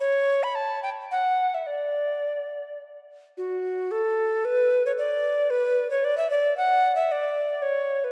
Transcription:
X:1
M:3/4
L:1/16
Q:1/4=112
K:D
V:1 name="Recorder"
c3 b a2 g2 f3 e | d8 z4 | F4 A4 B3 c | d4 B3 c d e d2 |
f3 e d4 c3 B |]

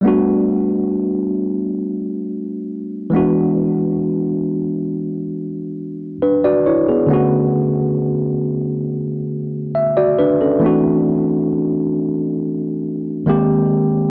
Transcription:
X:1
M:4/4
L:1/16
Q:1/4=68
K:Glyd
V:1 name="Tine electric piano"
z16 | z12 [DB] [Fd] [Ec] [B,^G]- | [B,^G] z8 z3 e [Fd] [DB] [CA]- | [CA] z12 z3 |]
V:2 name="Tine electric piano"
[G,A,B,DF]12- [G,A,B,DF]2 [E,^G,B,DF]2- | [E,^G,B,DF]12 z4 | [D,A,B,CF]16 | [E,A,=CDF]12 [^D,^G,^A,^B,=G]4 |]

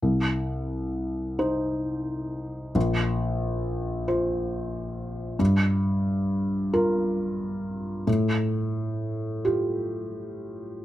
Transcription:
X:1
M:6/8
L:1/8
Q:3/8=45
K:Cdor
V:1 name="Felt piano"
C,,3 [Ec]3 | B,,,3 [Fc]3 | G,,3 [FB]3 | A,,3 [FG]3 |]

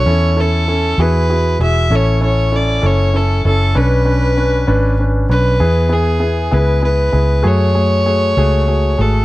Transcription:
X:1
M:6/8
L:1/8
Q:3/8=65
K:A
V:1 name="Violin"
c A2 B2 e | c c d c A A | B4 z B- | B G2 B B2 |
c4- c A |]
V:2 name="Grand piano"
[CEA] [CEA] [CEA] [EFG] [EFG] [EFG] | [CEA] [CEA] [CEA] [CEA] [CEA] [CEA] | [CDB] [CDB] [CDB] [CDB] [CDB] [CDB] | [B,EG] [B,EG] [B,EG] [B,EG] [B,EG] [B,EG] |
[A,FG] [A,FG] [A,FG] [A,FG] [A,FG] [A,FG] |]
V:3 name="Fingered electric bass" clef=bass
E,,3 E,,2 E,,, | A,,,3 F,,,2 F,,, | B,,,3 G,,,2 B,,, | E,,3 C,,2 C,, |
F,,3 C,,2 G,,, |]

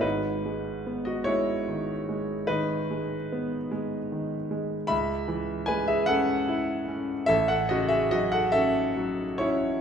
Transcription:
X:1
M:12/8
L:1/16
Q:3/8=49
K:G#phr
V:1 name="Grand piano"
[DB]4- [DB] [Fd] [Ec]6 [DB]6 z6 | [eb]4 [Bg] [Ge] [Af]6 [Ae] [Af] [Fd] [Ge] [Fd] [Af] [Ae]4 [Ec]2 |]
V:2 name="Grand piano" clef=bass
[G,,,G,,]2 G,2 B,2 G,2 D,2 G,2 D,2 G,2 B,2 G,2 D,2 G,2 | C,,2 E,2 G,2 C2 E2 C2 A,,,2 C,2 F,2 C2 F,2 C2 |]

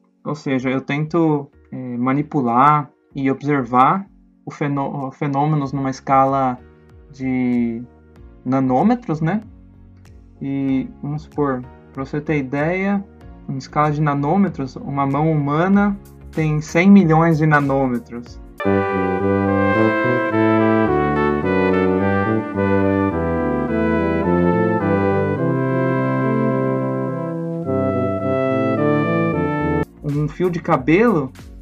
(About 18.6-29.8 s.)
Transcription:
X:1
M:4/4
L:1/8
Q:1/4=107
K:G
V:1 name="Trumpet"
B2 B c3 A G | F A B A G z B d | [K:C] G2 B2 A2 B2 | c6- c z |
e2 e2 d2 A2 |]
V:2 name="Trumpet"
G2 G2 E2 E2 | F2 D4 D2 | [K:C] E2 E2 A2 G2 | E6- E z |
z8 |]
V:3 name="Trombone" clef=bass
z8 | z8 | [K:C] B,2 A, G, F,2 E, D, | E, F, G, A, G, G, E,2 |
C, B,, C,2 D, E, D,2 |]
V:4 name="Bass trombone" clef=bass
G,, F,, G,,2 A,, B,, A,,2 | D,,2 F,,2 G,, A,, G,,2 | [K:C] E,, D,, E,,2 F,, A,, G,,2 | C,6- C, z |
G,,2 G,, A,,3 F,, E,, |]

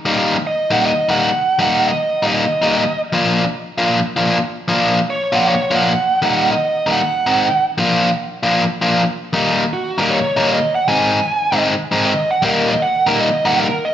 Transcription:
X:1
M:4/4
L:1/8
Q:"Swing" 1/4=155
K:Bbdor
V:1 name="Lead electric guitar"
z2 e _g e g3 | _g e2 e4 z | z8 | z2 d _g d g3 |
_g e2 g4 z | z8 | z2 _G B d2 e _g | a4 z2 e _g |
B e _g B e g B e |]
V:2 name="Overdriven electric guitar"
[E,G,B,E] z2 [E,G,B,E] z [E,G,B,E] z2 | [E,G,B,E] z2 [E,G,B,E] z [E,G,B,E] z2 | [F,B,=DF] z2 [F,B,DF] z [F,B,DF] z2 | [F,B,=DF] z2 [F,B,DF] z [F,B,DF] z2 |
[E,G,B,E] z2 [E,G,B,E] z [E,A,CE] z2 | [F,B,=DF] z2 [F,B,DF] z [F,B,DF] z2 | [E,G,B,E] z2 [E,G,B,E] z [E,G,B,E] z2 | [E,A,CE] z2 [E,A,CE] z [E,A,CE] z2 |
[E,G,B,E] z2 [E,G,B,E] z [E,G,B,E] z2 |]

